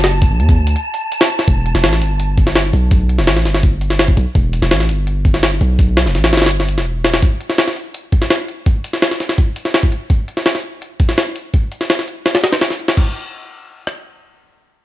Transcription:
Already playing: F#1 A5
0.04 snare, closed hi-hat
0.22 kick, closed hi-hat
0.31 B1
0.40 E2, closed hi-hat
0.49 kick, closed hi-hat
0.58 D2
0.67 closed hi-hat
0.76 closed hi-hat
0.94 closed hi-hat
1.12 closed hi-hat
1.21 snare, open hi-hat
1.30 closed hi-hat
1.39 snare
1.48 E1, kick, closed hi-hat
1.66 closed hi-hat
1.75 E1, snare
1.84 A1, snare, closed hi-hat
1.93 snare
2.02 G1, closed hi-hat
2.20 closed hi-hat
2.38 kick, closed hi-hat
2.47 snare
2.55 snare, closed hi-hat
2.73 B1, closed hi-hat
2.91 kick, closed hi-hat
3.09 closed hi-hat
3.18 E1, snare
3.27 A1, snare, closed hi-hat
3.36 snare
3.45 G1, snare, closed hi-hat
3.54 snare
3.63 kick, closed hi-hat
3.81 closed hi-hat
3.90 snare
3.99 snare, open hi-hat
4.08 kick
4.17 B1, closed hi-hat
4.35 E1, kick, closed hi-hat
4.53 closed hi-hat
4.62 E1, snare
4.71 A1, snare, closed hi-hat
4.80 snare
4.89 G1, closed hi-hat
5.07 closed hi-hat
5.25 kick, closed hi-hat
5.34 snare
5.43 snare, closed hi-hat
5.61 B1, closed hi-hat
5.79 kick, closed hi-hat
5.97 snare, closed hi-hat
6.06 E1, snare
6.15 A1, snare, closed hi-hat
6.24 snare, closed hi-hat
6.33 G1, snare, closed hi-hat
6.37 snare, closed hi-hat
6.42 snare, closed hi-hat
6.46 snare, closed hi-hat
6.51 closed hi-hat
6.60 snare
6.69 closed hi-hat
6.78 E1, snare
7.04 snare, closed hi-hat
7.14 snare, closed hi-hat
7.22 kick, closed hi-hat
7.41 closed hi-hat
7.50 snare
7.58 snare, closed hi-hat
7.68 snare
7.76 closed hi-hat
7.94 closed hi-hat
8.12 kick, closed hi-hat
8.22 snare
8.30 snare, closed hi-hat
8.48 closed hi-hat
8.66 kick, closed hi-hat
8.84 closed hi-hat
8.93 snare
9.02 snare, closed hi-hat
9.11 snare
9.20 snare, closed hi-hat
9.29 snare
9.38 kick, closed hi-hat
9.56 closed hi-hat
9.65 snare
9.74 snare, open hi-hat
9.83 kick
9.92 closed hi-hat
10.10 kick, closed hi-hat
10.28 closed hi-hat
10.37 snare
10.46 snare, closed hi-hat
10.55 snare
10.82 closed hi-hat
11.00 kick, closed hi-hat
11.09 snare
11.18 snare, closed hi-hat
11.36 closed hi-hat
11.54 kick, closed hi-hat
11.72 closed hi-hat
11.81 snare
11.90 snare, closed hi-hat
11.99 snare
12.08 closed hi-hat
12.26 snare, closed hi-hat
12.35 snare, closed hi-hat
12.44 snare, closed hi-hat
12.52 snare, closed hi-hat
12.61 snare, closed hi-hat
12.70 snare
12.79 closed hi-hat
12.88 snare, closed hi-hat
12.97 kick, crash
13.87 cross-stick

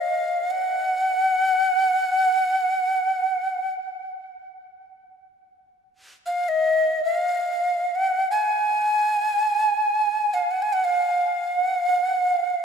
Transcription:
Already playing: F5
0.50 F#5
6.26 F5
6.48 D#5
7.04 F5
7.95 F#5
8.31 G#5
10.34 F5
10.51 F#5
10.62 G#5
10.73 F#5
10.84 F5
11.62 F#5
11.78 F5
12.04 F#5
12.20 F5

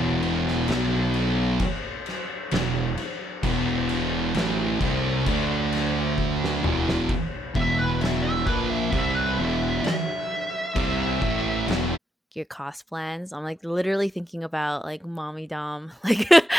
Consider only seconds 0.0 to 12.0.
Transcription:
Already playing: E1 E2 B2 E3
0.23 crash
0.48 snare
0.68 B1 B2 F#3 B3, snare, crash
1.14 crash
1.60 kick, crash
2.06 snare, crash
2.51 E1 E2 B2, snare, crash
2.97 crash
3.43 E1 E2 B2 E3, kick, crash
3.89 crash
4.34 A1 A2 E3 A3, snare, crash
4.81 C2 C3 G3 C4, kick, crash
5.26 D2 D3 A3 D4, kick, crash
5.72 snare, crash
6.18 kick
6.44 snare
6.63 E1 E2 B2 E3, mid tom
6.89 snare
7.09 kick, crash
7.54 E1 E2 B2 E3 E5, kick
7.79 B4
8.01 E5, snare, crash
8.23 E5
8.46 A#1 A#2 F3 A#3 B4, kick
8.70 E5
8.92 C2 C3 G3 C4 E5, kick, crash
9.15 B4
9.38 E1 E2 B2 E3 E5
9.84 E5, muted distorted electric guitar stroke, muted fingered electric bass stroke, snare, crash
10.75 C2 C3 G3 C4, kick, crash
11.21 A1 A2 E3 A3, kick
11.66 E1 E2 B2 E3, crash
11.71 snare

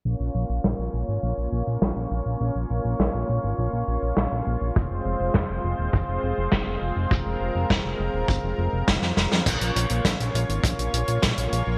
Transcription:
0.05 A#1 A#3 C#4 F4 C#5
0.20 A#1
0.35 A#1
0.49 A#1
0.64 A#1, snare
0.79 A#1
0.94 A#1
1.08 G#1
1.23 A#1
1.38 A#1
1.52 A#1
1.67 A#1
1.82 A#1, snare
1.96 A#1
2.11 A#1
2.26 A#1
2.41 A#1
2.55 A#1
2.70 A#1
2.85 A#1
3.00 A#1, snare
3.14 A#1
3.29 A#1
3.44 G#1
3.58 A#1
3.73 A#1
3.88 A#1
4.03 A#1
4.17 A#1, snare
4.32 A#1
4.47 A#1
4.61 A#1
4.76 F1 G#3 C4 C5, kick
4.91 F1
5.05 F1
5.20 F1
5.34 F1, kick, snare
5.49 F1
5.64 F1
5.79 D#1
5.93 F1, kick
6.08 F1
6.23 F1
6.38 F1
6.52 F1, kick, snare
6.67 F1
6.82 F1
6.96 F1
7.11 F1 A#4, kick
7.26 F1
7.41 F1
7.55 F1
7.70 F1, kick, snare
7.85 F1
7.99 F1
8.14 D#1
8.28 F1, kick
8.44 F1
8.58 F1
8.73 F1
8.88 F1, kick, snare
9.02 F2, snare
9.17 F1, snare
9.32 F2, snare
9.46 A#1 A#3 C#4 F4 C#5, kick, closed hi-hat, crash
9.61 A#1, closed hi-hat
9.76 A#1, closed hi-hat
9.90 A#1, closed hi-hat
10.05 A#1, kick, snare, closed hi-hat
10.20 A#1, closed hi-hat
10.35 A#1, closed hi-hat
10.49 G#1, closed hi-hat
10.63 A#1, kick, closed hi-hat
10.79 A#1, closed hi-hat
10.93 A#1, closed hi-hat
11.08 A#1, closed hi-hat
11.23 A#1, kick, snare, closed hi-hat
11.38 A#1, closed hi-hat
11.52 A#1, closed hi-hat
11.67 A#1

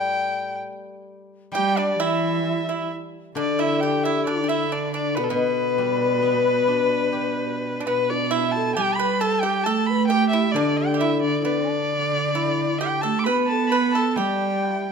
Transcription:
Already playing: A2 G3 G5
1.52 G3 G4 G5
1.56 G3
1.77 D4 D5
1.99 E3 E4 E5
2.69 E4
3.35 D3 D4 D5
3.59 E4 E5
3.80 G4 G5
4.04 E4 E5
4.25 D3 D4 D5
4.44 G4
4.48 E4 E5
4.72 D4 D5
4.94 D4 D5
5.15 B2 B3 B4
5.24 A4
5.30 B2 B3 B4
5.78 G3
6.22 B3
6.68 D4
7.12 G4
7.80 D4
7.85 B3 B4
7.89 B2
8.10 D4 D5
8.31 E4 E5
8.52 A4 A5
8.75 G3 G4 G5
8.95 B5
8.99 B4
9.21 A4 A5
9.40 G4 G5
9.64 A3 A4 A5
9.86 B4 B5
10.07 G4 G5
10.12 G4
10.29 E4 E5
10.52 D3 D5
10.56 D4
10.77 G4 G5
10.94 G4
10.99 E4 E5
11.21 D3 D4 D5
11.38 E4
11.44 D3 B3 D4 D5
11.72 D4
12.35 E4
12.79 G4 G5
13.02 A3 A4 A5
13.19 D6
13.24 B3 B4 B5
13.43 A5 B5
13.50 A4
13.68 B4 B5
13.92 A4 A5
14.11 A5
14.16 G3 G4 G5
14.77 E4

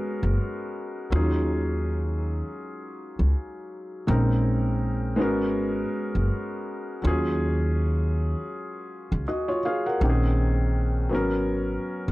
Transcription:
Already playing: G#3 B3 C#4 F#4 A#4
0.23 F#1
1.10 D#2 F#3 C#4 D#4
1.14 F4 G#4
3.19 C#2
4.07 A#1 G#3 C4 C#4 D#4 A#4
5.16 G#1 G#3 B3 C#4
5.20 F#4 A#4
6.15 F#1
7.02 D#2 F#3 C#4 F4
7.07 G#4
9.12 C#2
9.28 F#4 D#5
9.48 F4 C#5
9.65 G#4 F5
9.86 A#4 F#5
10.00 A#1 D#3 C4 C#4 G4
10.09 G#4
11.09 G#1 F#3 B3 C#4
11.14 A#4
12.08 F#1

